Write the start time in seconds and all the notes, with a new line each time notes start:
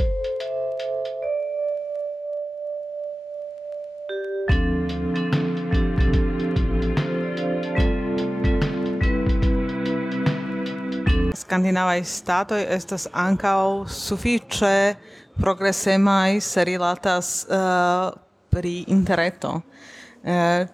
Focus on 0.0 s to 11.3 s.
Already playing: C5
0.24 closed hi-hat
0.40 E5, closed hi-hat
0.79 closed hi-hat
1.05 closed hi-hat
1.22 D5
4.09 G4
4.48 D2 D3 F3 C4 D4 F4 A4, kick, closed hi-hat
4.89 closed hi-hat
5.14 F3 C4 D4 A4, closed hi-hat
5.33 snare, closed hi-hat
5.57 closed hi-hat
5.71 F3 C4 D4 G4, kick, closed hi-hat
5.98 B1 F3 C4 D4, kick, closed hi-hat
6.03 A4
6.13 kick, closed hi-hat
6.40 closed hi-hat
6.56 A1, kick, closed hi-hat
6.82 closed hi-hat
6.97 F4 C5, snare, closed hi-hat
7.23 A4 D5
7.37 C5 F5, closed hi-hat
7.63 D5 A5, closed hi-hat
7.75 C3 G3 A3 C4 F4 A4, kick
7.80 closed hi-hat
8.18 closed hi-hat
8.44 G3 C4 F4, kick, closed hi-hat
8.48 A4
8.62 snare, closed hi-hat
8.86 closed hi-hat
9.01 C3 G3 C4 E4 B4, kick, closed hi-hat
9.26 kick, closed hi-hat
9.42 kick, closed hi-hat
9.69 closed hi-hat
9.86 closed hi-hat
10.12 closed hi-hat
10.26 snare, closed hi-hat
10.66 closed hi-hat
10.92 closed hi-hat
11.06 D2 D3 F3 C4 D4 A4, kick, closed hi-hat